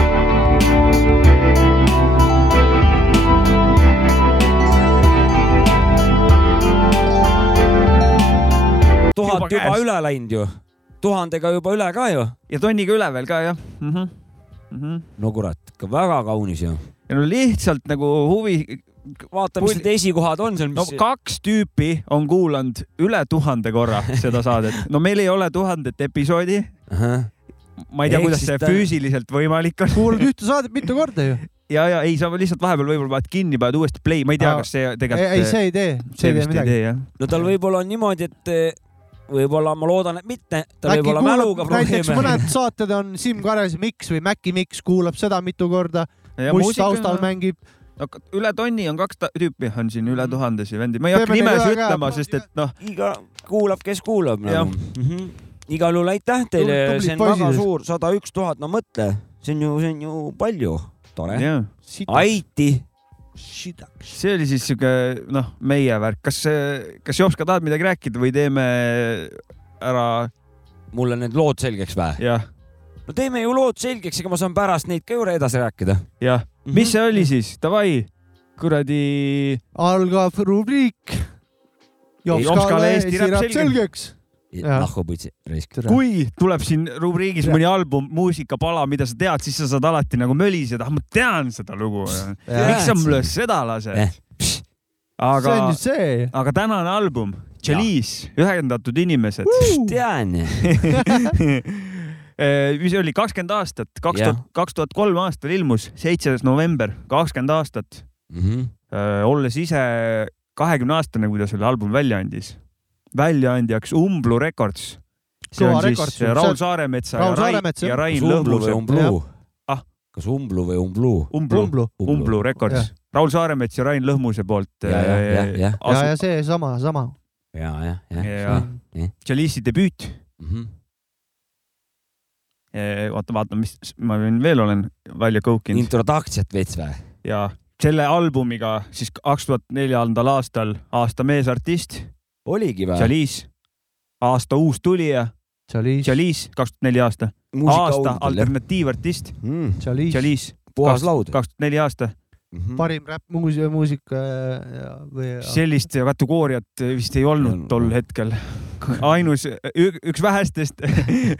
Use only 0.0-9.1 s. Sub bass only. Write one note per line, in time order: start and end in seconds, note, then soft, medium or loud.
0.00 0.31 D1 loud
0.30 1.20 A1 medium
1.24 2.78 C2 loud
2.83 3.73 G1 medium
3.77 5.31 C2 loud
5.34 6.25 G1 loud
6.29 7.83 F1 medium
7.87 8.78 C2 medium
8.82 9.12 E1 loud